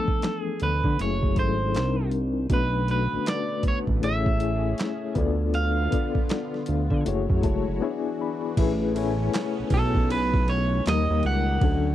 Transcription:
Already playing: reed electric piano E3 F3 A3 B3 D4 A4, clean electric guitar A4
0.08 kick
0.22 snare, clap, closed hi-hat
0.40 clean electric guitar G#4
0.60 analog synth bass D2, clean electric guitar B4, closed hi-hat
0.84 analog synth bass D3, kick
0.98 analog synth bass F#1, reed electric piano F#3 A3 C#4 E4 G#4, clean electric guitar C#5, closed hi-hat
1.23 kick
1.35 analog synth bass G#1, reed electric piano F#3 A3 C#4 E4 A4, clean electric guitar C5, kick, closed hi-hat
1.74 analog synth bass C2, reed electric piano G3 C4 D4 D#4 A#4, snare, clap, closed hi-hat
2.11 closed hi-hat
2.49 analog synth bass B1, analog synth pad D3 A3 B3, reed electric piano A3 C#4 D4 F#4 B4, kick, closed hi-hat
2.53 clean electric guitar B4
2.87 reed electric piano A3 B3 D4 F#4 B4, clean electric guitar B4, closed hi-hat
3.13 analog synth bass A1
3.26 clean electric guitar D5, snare, clap, closed hi-hat
3.63 analog synth bass A1, kick, closed hi-hat
3.68 clean electric guitar C#5
3.87 analog synth bass A1, kick
4.01 analog synth bass A1, reed electric piano A3 C#4 E4 G#4 C#5, analog synth pad C#4 G#4, clean electric guitar E5, closed hi-hat
4.26 kick
4.39 reed electric piano A3 C#4 E4 G#4 E5, closed hi-hat
4.78 snare, clap, closed hi-hat
5.15 analog synth bass D2, analog synth pad D3 B3 F4, reed electric piano B3 D4 F4 A4 D5, kick, closed hi-hat
5.54 clean electric guitar F5, closed hi-hat
5.91 reed electric piano B3 D4 F4 A4 D5, kick, closed hi-hat
6.15 kick
6.29 snare, clap, closed hi-hat
6.54 snare
6.66 analog synth bass D2, reed electric piano F5, closed hi-hat
6.91 analog synth bass D3, kick
7.05 analog synth bass F#1, analog synth pad F#3 E4 F#4 C#5, reed electric piano A3 E4 F#4 G#4 C#5 F#5, closed hi-hat
7.30 analog synth bass F#2, kick
7.42 analog synth bass F#1, reed electric piano G#3 A3 E4 F#4 C#5 A5, kick, closed hi-hat
7.68 analog synth bass F#1
7.81 analog synth pad E3 D4, reed electric piano B3 D4 E4 G#4 C#5 G#5
7.90 reed electric piano D5
8.21 reed electric piano B5
8.57 analog synth bass A1, reed electric piano A3 C#4 E4 G#4 B4, analog synth pad A3 B3 C#4, kick, crash, ride
8.95 reed electric piano A3 C#4 E4 C#5 G#5, ride
9.34 snare, clap, ride
9.59 analog synth bass B1
9.70 analog synth bass B1, clean electric guitar A4, kick, ride
9.95 kick
10.10 clean electric guitar B4, ride
10.34 kick
10.48 clean electric guitar C#5, ride
10.85 analog synth bass D#2, analog synth pad D#3 D#4 G4, reed electric piano F3 A#3 D#4 A#4, snare, clap, ride
10.89 reed electric piano G3, clean electric guitar D#5
11.10 analog synth bass D#2
11.23 analog synth bass C#2, clean electric guitar F#5, ride
11.61 analog synth bass D2, analog synth pad D3 F#4 C#5, reed electric piano F#3 A3 C#4 D4 A4, kick, ride

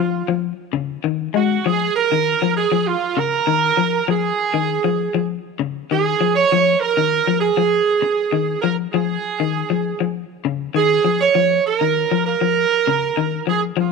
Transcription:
Already playing: horn section F4
0.00 clean electric guitar F3
0.28 clean electric guitar F3
0.73 clean electric guitar C#3
1.04 clean electric guitar D#3
1.34 clean electric guitar G#3, horn section F#4
1.66 clean electric guitar F3, horn section G#4
1.96 horn section A#4
2.12 clean electric guitar D#3
2.42 clean electric guitar F3
2.57 horn section G#4
2.72 clean electric guitar F3
2.87 horn section F4
3.17 clean electric guitar C#3, horn section A#4
3.47 clean electric guitar D#3
3.77 clean electric guitar F3
4.08 clean electric guitar F3, horn section G#4
4.54 clean electric guitar D#3
4.84 clean electric guitar F3
5.14 clean electric guitar F3
5.59 clean electric guitar C#3
5.91 clean electric guitar D#3, horn section G#4
6.21 clean electric guitar F3
6.36 horn section C#5
6.52 clean electric guitar F3
6.81 horn section A#4
6.97 clean electric guitar D#3
7.27 clean electric guitar F3
7.41 horn section G#4
7.57 clean electric guitar F3
8.02 muted clean electric guitar stroke
8.32 clean electric guitar D#3
8.62 clean electric guitar F3, horn section A#4
8.93 clean electric guitar F3, horn section G#4
9.40 clean electric guitar D#3
9.70 clean electric guitar F3
10.00 clean electric guitar F3
10.45 clean electric guitar C#3
10.74 clean electric guitar D#3, horn section G#4
11.04 clean electric guitar F3
11.21 horn section C#5
11.35 clean electric guitar F3
11.67 horn section A#4
11.81 clean electric guitar D#3
12.11 clean electric guitar F3
12.26 horn section A#4
12.41 clean electric guitar F3
12.87 clean electric guitar C#3
13.17 clean electric guitar D#3
13.47 clean electric guitar F3, horn section G#4
13.77 clean electric guitar F3
13.81 horn section F4

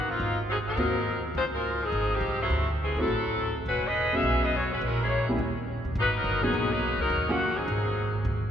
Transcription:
Already playing: upright bass A1
0.10 saxophone section A#3 C4 D#4 F4
0.20 upright bass G#1
0.50 saxophone section F#3 C4 D#4 G#4
0.67 saxophone section F#3 C4 D#4 A#4
0.77 upright bass D#2, upright piano A#3 C4 F4 F#4
1.35 upright bass C#2, saxophone section G#3 D#4 F4 C5
1.54 saxophone section G#3 D#4 F4 A#4
1.84 saxophone section F3 C4 D#4 G#4
1.92 upright bass G#1
2.14 saxophone section F3 C4 D#4 G4
2.21 upright bass C2
2.42 saxophone section F#3 A3 C4 E4
2.50 upright bass D2
2.83 saxophone section E3 A3 C4 G#4
2.97 upright bass C#2, saxophone section F#3 C4 E4 A4, upright piano A3 C4 E4 F#4
3.08 upright bass A1
3.66 upright bass E1, saxophone section G#3 C#4 F#4 B4
3.86 saxophone section C#4 G#4 B4 D#5
4.13 upright piano G#3 B3 C#4 F#4, saxophone section C#4 G#4 B4 E5
4.23 upright bass B1
4.44 saxophone section B3 E4 G#4 D#5
4.55 saxophone section B3 F#4 G#4 C#5
4.73 saxophone section G#3 C#4 F#4 B4
4.81 upright bass A#1, saxophone section G#3 C#4 A#4
4.85 saxophone section E4
5.02 saxophone section A#3 E4 G#4 C#5
5.29 upright piano G3 A#3 C#4 E4
5.39 upright bass D#2
5.85 upright bass D#2
5.95 upright bass G#1, saxophone section F#3 A#3 D#4 B4
6.16 saxophone section F#3 B3 D#4 A#4
6.24 upright bass G1
6.42 upright piano F#3 A#3 B3 D#4, saxophone section F#3 B3 D#4 G#4
6.54 upright bass B1
6.71 saxophone section F#3 A#3 D#4 B4
6.99 upright bass C#2, saxophone section F#3 C#4 D#4 A#4
7.10 upright bass D#2
7.28 saxophone section D#3 A#3 C#4 F#4, upright piano F#3 A#3 C#4 F4
7.57 saxophone section F#3 C4 D#4 G#4
7.68 upright bass G#1
8.25 upright bass C#2
8.43 muted upright bass stroke

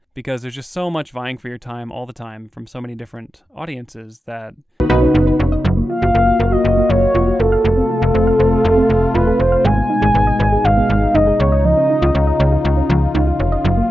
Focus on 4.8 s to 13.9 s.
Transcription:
Already playing: analog synth pad C#3 B3 D#4
4.90 fm bass B1, synth arpeggio sound B3, analog polysynth D#4 F#4 B4
5.02 synth arpeggio sound C#4
5.15 fm bass F#1, synth arpeggio sound D#4
5.27 synth arpeggio sound B4
5.40 fm bass F1, synth arpeggio sound C#5
5.52 synth arpeggio sound D#5
5.65 fm bass F#1, synth arpeggio sound F#3, analog synth pad A#3 F4 F#4
5.77 synth arpeggio sound A#3
5.90 synth arpeggio sound F4, soft synth lead F5
6.02 fm bass F#1, synth arpeggio sound F#4
6.15 fm bass F#1, synth arpeggio sound A#4
6.27 synth arpeggio sound F5
6.40 fm bass F#1, synth arpeggio sound A#4
6.52 synth arpeggio sound F#4, soft synth lead D#5
6.65 fm bass F#1
6.77 synth arpeggio sound A#3
6.90 fm bass F#1, synth arpeggio sound F#3, soft synth lead C#5
7.15 fm bass F1, synth arpeggio sound F4
7.27 synth arpeggio sound F#4
7.40 fm bass F#1, soft synth lead A4, synth arpeggio sound A#4
7.52 synth arpeggio sound F5
7.65 fm bass F1, analog synth pad C3 A3 F4, synth arpeggio sound A3
7.77 synth arpeggio sound C4
7.90 synth arpeggio sound F4
8.02 fm bass F1, synth arpeggio sound A4
8.15 fm bass F1, synth arpeggio sound C5
8.27 synth arpeggio sound F5
8.40 fm bass F1, synth arpeggio sound C5
8.52 synth arpeggio sound A4
8.65 fm bass F1
8.77 synth arpeggio sound C4
8.90 fm bass F1, synth arpeggio sound A3
9.15 fm bass E1, synth arpeggio sound F4, soft synth lead B4
9.27 synth arpeggio sound A4
9.40 fm bass F1, soft synth lead C5, synth arpeggio sound C5
9.52 synth arpeggio sound F5
9.65 fm bass G#1, analog synth pad B2 G#3 D#4, synth arpeggio sound G#3, soft synth lead G#5
9.77 synth arpeggio sound B3
9.90 synth arpeggio sound D#4
10.02 fm bass G#1, synth arpeggio sound G#4
10.15 fm bass G#1, synth arpeggio sound B4
10.27 synth arpeggio sound D#5
10.40 fm bass G#1, synth arpeggio sound B4
10.52 synth arpeggio sound G#4
10.65 fm bass G#1, soft synth lead F5
10.77 synth arpeggio sound B3
10.90 fm bass G#1, synth arpeggio sound G#3
11.15 fm bass F#1, synth arpeggio sound D#4, soft synth lead D#5
11.27 synth arpeggio sound G#4
11.40 fm bass C#2, analog synth pad C#3 F4, synth arpeggio sound C#5, soft synth lead C#5
11.52 synth arpeggio sound D#5
11.65 synth arpeggio sound F3, soft synth lead D#5
11.77 synth arpeggio sound C#4
11.90 synth arpeggio sound D#4
12.02 fm bass C#2, synth arpeggio sound F4
12.15 fm bass C#2, synth arpeggio sound C#5
12.27 synth arpeggio sound D#5
12.40 fm bass C#2, synth arpeggio sound C#5
12.52 synth arpeggio sound F4
12.65 fm bass C#2
12.77 synth arpeggio sound C#4
12.90 fm bass C#2, synth arpeggio sound F3
13.15 fm bass C#2, synth arpeggio sound D#4
13.27 synth arpeggio sound F4
13.40 fm bass F1, synth arpeggio sound C#5
13.52 synth arpeggio sound D#5
13.65 fm bass F#1, synth arpeggio sound F#3, analog synth pad A#3 F#4
13.77 synth arpeggio sound A#3

